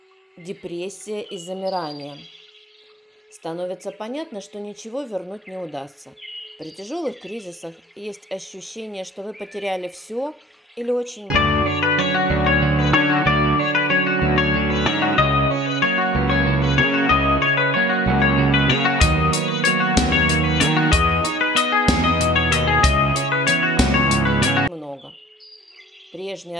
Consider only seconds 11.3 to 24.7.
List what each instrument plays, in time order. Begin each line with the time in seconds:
11.34 fingered electric bass D2, clean electric guitar D3 F#4 D5
11.66 clean electric guitar D4 C#5
11.83 clean electric guitar B4
11.98 clean electric guitar F#3 C#4 C#5
12.14 clean electric guitar F#4
12.30 fingered electric bass D2, clean electric guitar D4
12.46 clean electric guitar C#5
12.62 clean electric guitar D3 F#4
12.79 clean electric guitar B4
12.93 fingered electric bass D3, clean electric guitar C#4 C#5
13.10 clean electric guitar F#4
13.26 fingered electric bass D2, clean electric guitar D3 F#4 D5
13.59 clean electric guitar D4 C#5
13.75 clean electric guitar B4
13.90 clean electric guitar F#3 C#4 C#5
14.07 clean electric guitar F#4
14.22 fingered electric bass D2, clean electric guitar B3
14.38 clean electric guitar D4 C#5
14.55 clean electric guitar D3 F#4
14.70 clean electric guitar B4
14.86 fingered electric bass G#2, clean electric guitar C#4 C#5
15.02 clean electric guitar F#4
15.18 fingered electric bass C#2, clean electric guitar C#3 E4 D#5
15.50 clean electric guitar C#4 C#5
15.66 clean electric guitar B4
15.82 clean electric guitar F#3 A#3 C#5
15.98 clean electric guitar F#4
16.15 fingered electric bass C#2, clean electric guitar B3
16.30 clean electric guitar C#4 C#5
16.47 clean electric guitar C#3 E4
16.62 clean electric guitar F#4 B4
16.78 fingered electric bass C#3, clean electric guitar A#3 C#5
16.94 clean electric guitar F#4
17.09 fingered electric bass C#2, clean electric guitar C#3 E4 D#5
17.42 clean electric guitar C#4 C#5
17.57 clean electric guitar B4
17.74 clean electric guitar F#3 A#3 C#5
17.89 clean electric guitar F#4
18.06 fingered electric bass C#2, clean electric guitar C#4
18.22 clean electric guitar C#5
18.38 clean electric guitar C#3 F#4
18.54 clean electric guitar B4
18.68 fingered electric bass C#3, clean electric guitar A#3 C#5
18.85 clean electric guitar F#4
19.00 fingered electric bass D#2, clean electric guitar D#3 F#3 D#5, kick, closed hi-hat
19.05 clean electric guitar A#3 B3 F#4
19.32 clean electric guitar B3 C#5, closed hi-hat
19.48 clean electric guitar B4
19.64 clean electric guitar F#3 A#3 C#5, closed hi-hat
19.80 clean electric guitar F#4
19.97 fingered electric bass D#2, clean electric guitar B3, kick, snare, closed hi-hat
20.12 clean electric guitar C#5
20.29 clean electric guitar D#3 F#4, closed hi-hat
20.44 clean electric guitar B4
20.60 fingered electric bass D#3, clean electric guitar A#3 C#5, closed hi-hat
20.77 clean electric guitar F#4
20.91 fingered electric bass E2, clean electric guitar G#4 D#5, kick, closed hi-hat
21.24 clean electric guitar D#4 C#5, closed hi-hat
21.41 clean electric guitar B4
21.55 clean electric guitar B3 D#5, closed hi-hat
21.72 clean electric guitar G#4
21.88 fingered electric bass E2, clean electric guitar D#4, kick, snare, closed hi-hat
22.04 clean electric guitar D#5
22.20 clean electric guitar B2 F#4, closed hi-hat
22.36 clean electric guitar C#5
22.51 fingered electric bass D#2, clean electric guitar B3 D#5, closed hi-hat
22.67 clean electric guitar G#4
22.83 fingered electric bass C#2, clean electric guitar C#3 E4 D#5, kick, closed hi-hat
23.15 clean electric guitar C#4 C#5, closed hi-hat
23.32 clean electric guitar B4
23.47 clean electric guitar E3 B3 C#5, closed hi-hat
23.63 clean electric guitar F#4
23.79 fingered electric bass C#2, clean electric guitar C#4, kick, snare, closed hi-hat
23.94 clean electric guitar C#5
24.10 clean electric guitar G#2 E4, closed hi-hat
24.25 clean electric guitar F#4 B4
24.42 fingered electric bass C#3, clean electric guitar B3 C#5, closed hi-hat
24.57 clean electric guitar F#4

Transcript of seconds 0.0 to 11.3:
Депрессия и замирание. Становится понятно, что ничего вернуть не удастся. При тяжелых кризисах есть ощущение, что вы потеряли все или очень